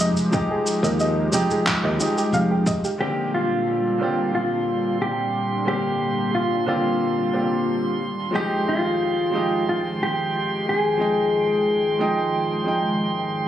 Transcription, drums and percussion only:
0.00 cabasa
0.17 cabasa
0.33 kick, cabasa
0.67 cabasa
0.84 cabasa
1.00 cabasa
1.33 cabasa
1.51 cabasa
1.66 kick, clap, cabasa
2.00 cabasa
2.18 cabasa
2.34 cabasa
2.66 kick, cabasa
2.85 cabasa

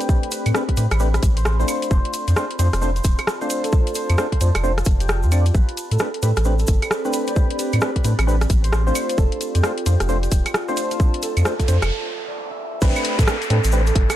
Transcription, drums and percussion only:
0.00 closed hi-hat, shaker
0.09 kick, shaker
0.23 closed hi-hat
0.31 open hi-hat, shaker
0.46 closed hi-hat, claves, shaker
0.55 cross-stick, shaker
0.69 kick, closed hi-hat
0.77 open hi-hat, shaker
0.91 cross-stick, closed hi-hat, claves, shaker
0.99 shaker
1.14 cross-stick, closed hi-hat, shaker
1.23 kick, open hi-hat, shaker
1.37 closed hi-hat, shaker
1.45 cross-stick, shaker
1.60 shaker
1.68 open hi-hat, claves, shaker
1.82 closed hi-hat, shaker
1.91 kick, shaker
2.05 closed hi-hat
2.13 open hi-hat, shaker
2.28 closed hi-hat, shaker
2.36 cross-stick, shaker
2.51 closed hi-hat
2.59 open hi-hat, shaker
2.73 cross-stick, closed hi-hat, shaker
2.82 shaker
2.96 closed hi-hat, shaker
3.04 kick, open hi-hat, shaker
3.18 cross-stick, closed hi-hat, claves, shaker
3.27 cross-stick, shaker
3.41 shaker
3.50 open hi-hat, shaker
3.64 closed hi-hat, shaker
3.72 kick, shaker
3.87 closed hi-hat, shaker
3.95 open hi-hat, shaker
4.10 closed hi-hat, claves, shaker
4.18 cross-stick, shaker
4.32 kick, closed hi-hat
4.41 open hi-hat, shaker
4.55 cross-stick, closed hi-hat, claves, shaker
4.64 shaker
4.78 cross-stick, closed hi-hat, shaker
4.85 kick, open hi-hat, shaker
5.00 closed hi-hat, shaker
5.09 cross-stick, shaker
5.23 shaker
5.32 open hi-hat, claves, shaker
5.46 closed hi-hat, shaker
5.54 kick, shaker
5.69 closed hi-hat
5.77 open hi-hat, shaker
5.91 closed hi-hat, shaker
5.99 cross-stick, shaker
6.14 closed hi-hat
6.22 open hi-hat, shaker
6.36 cross-stick, closed hi-hat, shaker
6.44 shaker
6.59 closed hi-hat, shaker
6.67 kick, open hi-hat, shaker
6.82 cross-stick, closed hi-hat, claves, shaker
6.91 cross-stick, shaker
7.05 shaker
7.13 open hi-hat, shaker
7.27 closed hi-hat, shaker
7.36 kick, shaker
7.50 closed hi-hat
7.59 open hi-hat, shaker
7.73 closed hi-hat, claves, shaker
7.81 cross-stick, shaker
7.96 kick, closed hi-hat
8.04 open hi-hat, shaker
8.19 cross-stick, closed hi-hat, claves, shaker
8.28 shaker
8.41 cross-stick, closed hi-hat, shaker
8.50 kick, open hi-hat, shaker
8.64 closed hi-hat, shaker
8.73 cross-stick, shaker
8.87 shaker
8.95 open hi-hat, claves, shaker
9.09 closed hi-hat, shaker
9.18 kick, shaker
9.32 closed hi-hat
9.41 open hi-hat, shaker
9.55 closed hi-hat, shaker
9.63 cross-stick, shaker
9.78 closed hi-hat
9.86 open hi-hat, shaker
10.00 cross-stick, closed hi-hat, shaker
10.09 shaker
10.23 closed hi-hat, shaker
10.32 kick, open hi-hat, shaker
10.46 cross-stick, closed hi-hat, claves, shaker
10.54 cross-stick, shaker
10.68 shaker
10.77 open hi-hat, shaker
10.91 closed hi-hat, shaker
11.00 kick, shaker
11.14 closed hi-hat
11.22 open hi-hat, shaker
11.37 closed hi-hat, claves, shaker
11.45 cross-stick, shaker
11.59 kick, closed hi-hat, shaker
11.68 open hi-hat, shaker
11.82 cross-stick, closed hi-hat, claves, shaker
12.81 kick, crash, shaker
12.96 closed hi-hat, claves, shaker
13.05 open hi-hat
13.19 kick, closed hi-hat, shaker
13.27 cross-stick, shaker
13.42 closed hi-hat, shaker
13.50 open hi-hat
13.64 closed hi-hat, shaker
13.72 shaker
13.87 closed hi-hat, shaker
13.95 kick, open hi-hat
14.10 cross-stick, closed hi-hat, claves, shaker

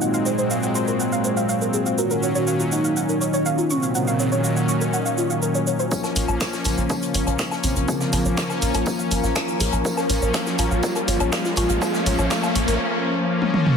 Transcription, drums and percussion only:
0.01 shaker
0.14 shaker
0.26 shaker
0.38 shaker
0.51 shaker
0.63 shaker
0.75 shaker
0.88 shaker
1.00 shaker
1.12 shaker
1.24 shaker
1.37 shaker
1.49 shaker
1.61 shaker
1.74 shaker
1.86 shaker
1.98 shaker
2.11 shaker
2.23 shaker
2.35 shaker
2.47 shaker
2.60 shaker
2.72 shaker
2.85 shaker
2.97 shaker
3.09 shaker
3.21 shaker
3.34 shaker
3.46 shaker
3.58 shaker
3.70 shaker
3.83 shaker
3.95 shaker
4.07 shaker
4.20 shaker
4.32 shaker
4.44 shaker
4.57 shaker
4.69 shaker
4.81 shaker
4.93 shaker
5.06 shaker
5.18 shaker
5.30 shaker
5.42 shaker
5.55 shaker
5.67 shaker
5.79 shaker
5.91 kick, tambourine, shaker
6.03 snare, low woodblock, shaker
6.16 open hi-hat, tambourine, shaker
6.28 low woodblock, shaker
6.41 finger snap, kick, snare, tambourine, shaker
6.53 snare, shaker
6.64 open hi-hat, tambourine, low woodblock, shaker
6.78 shaker
6.90 kick, tambourine, low woodblock, shaker
7.02 closed hi-hat, shaker
7.14 open hi-hat, tambourine, shaker
7.27 closed hi-hat, low woodblock, shaker
7.39 finger snap, kick, snare, tambourine, shaker
7.51 snare, low woodblock, shaker
7.64 open hi-hat, tambourine, shaker
7.76 closed hi-hat, shaker
7.88 kick, tambourine, low woodblock, shaker
8.01 snare, shaker
8.13 open hi-hat, tambourine, low woodblock, shaker
8.25 shaker
8.37 finger snap, kick, snare, tambourine, shaker
8.50 snare, low woodblock, shaker
8.62 open hi-hat, tambourine, shaker
8.74 closed hi-hat, open hi-hat, low woodblock, shaker
8.86 kick, tambourine, shaker
8.99 shaker
9.11 open hi-hat, tambourine, low woodblock, shaker
9.24 snare, shaker
9.36 finger snap, kick, snare, tambourine, low woodblock, shaker
9.48 shaker
9.60 open hi-hat, shaker
9.73 closed hi-hat, low woodblock, shaker
9.85 kick, tambourine, shaker
9.97 snare, low woodblock, shaker
10.10 open hi-hat, tambourine, shaker
10.22 shaker
10.34 finger snap, kick, snare, tambourine, low woodblock, shaker
10.46 snare, shaker
10.58 open hi-hat, tambourine, low woodblock, shaker
10.71 shaker
10.83 kick, tambourine, shaker
10.96 closed hi-hat, low woodblock, shaker
11.08 open hi-hat, tambourine, shaker
11.20 closed hi-hat, low woodblock, shaker
11.32 finger snap, kick, snare, tambourine, shaker
11.45 snare, shaker
11.56 open hi-hat, tambourine, low woodblock, shaker
11.69 closed hi-hat, shaker
11.82 kick, tambourine, low woodblock, shaker
11.94 snare, shaker
12.06 open hi-hat, tambourine, shaker
12.19 low woodblock, shaker
12.30 finger snap, kick, snare, tambourine, shaker
12.42 snare, low woodblock, shaker
12.55 open hi-hat, shaker
12.68 open hi-hat, shaker
13.42 high tom
13.54 mid tom
13.66 mid tom

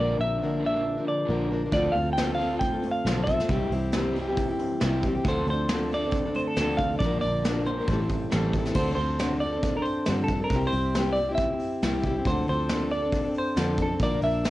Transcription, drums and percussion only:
1.72 kick, open hi-hat
1.94 open hi-hat
2.17 snare, open hi-hat
2.39 open hi-hat
2.61 kick, open hi-hat
2.83 open hi-hat
3.06 snare, open hi-hat
3.27 kick, open hi-hat
3.40 snare
3.48 kick, open hi-hat
3.71 open hi-hat
3.92 snare, open hi-hat
4.15 open hi-hat
4.36 kick, open hi-hat
4.59 open hi-hat
4.80 snare, open hi-hat
5.03 kick
5.24 kick, open hi-hat
5.47 open hi-hat
5.68 snare, open hi-hat
5.91 open hi-hat
6.11 kick, open hi-hat
6.34 open hi-hat
6.56 snare, open hi-hat
6.79 kick
7.00 kick, open hi-hat
7.22 open hi-hat
7.44 snare, open hi-hat
7.66 open hi-hat
7.87 kick, open hi-hat
8.10 kick, open hi-hat
8.31 snare, open hi-hat
8.53 kick, open hi-hat
8.65 snare
8.74 kick, crash
8.98 open hi-hat
9.19 snare, open hi-hat
9.40 open hi-hat
9.63 kick, open hi-hat
9.85 open hi-hat
10.05 snare, open hi-hat
10.28 kick, open hi-hat
10.50 kick, open hi-hat
10.72 open hi-hat
10.94 snare, open hi-hat
11.16 open hi-hat
11.37 kick, open hi-hat
11.60 open hi-hat
11.82 snare, open hi-hat
12.03 kick, open hi-hat
12.25 kick, open hi-hat
12.47 open hi-hat
12.68 snare, open hi-hat
12.91 open hi-hat
13.12 kick, open hi-hat
13.34 open hi-hat
13.56 snare, open hi-hat
13.78 kick, open hi-hat
13.99 kick, open hi-hat
14.21 open hi-hat
14.44 snare, open hi-hat

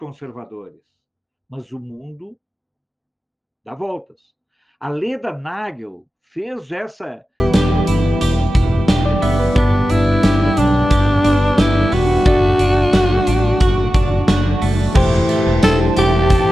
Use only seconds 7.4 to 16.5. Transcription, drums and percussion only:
7.53 snare, closed hi-hat
7.87 closed hi-hat
8.21 closed hi-hat
8.55 kick, closed hi-hat
8.88 snare, closed hi-hat
9.22 open hi-hat
9.56 kick, closed hi-hat
9.90 closed hi-hat
10.23 snare, closed hi-hat
10.57 closed hi-hat
10.91 kick, closed hi-hat
11.25 closed hi-hat
11.58 snare, closed hi-hat
11.92 open hi-hat
12.26 kick, closed hi-hat
12.59 closed hi-hat
12.93 snare, closed hi-hat
13.27 closed hi-hat
13.60 kick, closed hi-hat
13.94 kick, closed hi-hat
14.28 snare, closed hi-hat
14.62 open hi-hat
14.95 kick, crash
15.29 closed hi-hat
15.63 snare, closed hi-hat, tambourine
15.96 closed hi-hat
16.30 kick, closed hi-hat

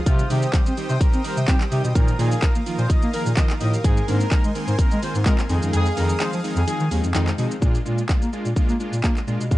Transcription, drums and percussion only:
0.06 kick, closed hi-hat, shaker
0.19 shaker
0.30 open hi-hat, shaker
0.42 shaker
0.53 kick, clap, closed hi-hat, shaker
0.66 shaker
0.77 open hi-hat, shaker
0.89 shaker
1.01 kick, closed hi-hat, shaker
1.13 shaker
1.24 open hi-hat, shaker
1.37 shaker
1.48 kick, clap, closed hi-hat, shaker
1.61 clap, shaker
1.72 open hi-hat, shaker
1.85 shaker
1.95 kick, closed hi-hat, shaker
2.08 shaker
2.19 open hi-hat, shaker
2.31 shaker
2.42 kick, clap, closed hi-hat, shaker
2.55 shaker
2.66 open hi-hat, shaker
2.78 shaker
2.90 kick, closed hi-hat, shaker
3.02 shaker
3.13 open hi-hat, shaker
3.26 shaker
3.37 kick, clap, closed hi-hat, shaker
3.50 clap, shaker
3.61 open hi-hat, shaker
3.74 shaker
3.84 kick, closed hi-hat, shaker
3.97 shaker
4.08 open hi-hat, shaker
4.21 shaker
4.31 kick, clap, closed hi-hat, shaker
4.44 shaker
4.55 open hi-hat, shaker
4.68 shaker
4.79 kick, closed hi-hat, shaker
4.91 shaker
5.03 open hi-hat, shaker
5.15 shaker
5.26 kick, clap, closed hi-hat, shaker
5.39 clap, shaker
5.49 open hi-hat, shaker
5.62 shaker
5.73 closed hi-hat, shaker
5.86 shaker
5.97 open hi-hat, shaker
6.09 shaker
6.20 clap, closed hi-hat, shaker
6.33 shaker
6.44 open hi-hat, shaker
6.56 shaker
6.68 closed hi-hat, shaker
6.80 shaker
6.91 open hi-hat, shaker
7.04 shaker
7.15 clap, closed hi-hat, shaker
7.27 clap, shaker
7.38 open hi-hat, shaker
7.51 shaker
7.62 kick, shaker
7.75 shaker
7.86 shaker
7.98 shaker
8.09 kick, clap, shaker
8.22 shaker
8.33 shaker
8.45 shaker
8.56 kick, shaker
8.69 shaker
8.80 shaker
8.93 shaker
9.04 kick, clap, shaker
9.17 clap, shaker
9.28 shaker
9.41 shaker
9.51 kick, shaker

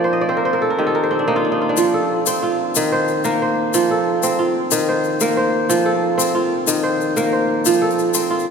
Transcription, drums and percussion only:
1.77 shaker
2.26 shaker
2.75 shaker
3.08 shaker
3.24 shaker
3.74 shaker
4.23 shaker
4.71 shaker
5.04 shaker
5.20 shaker
5.70 shaker
6.20 shaker
6.67 shaker
7.01 shaker
7.17 shaker
7.65 shaker
7.73 shaker
7.91 shaker
7.99 shaker
8.14 shaker
8.39 shaker

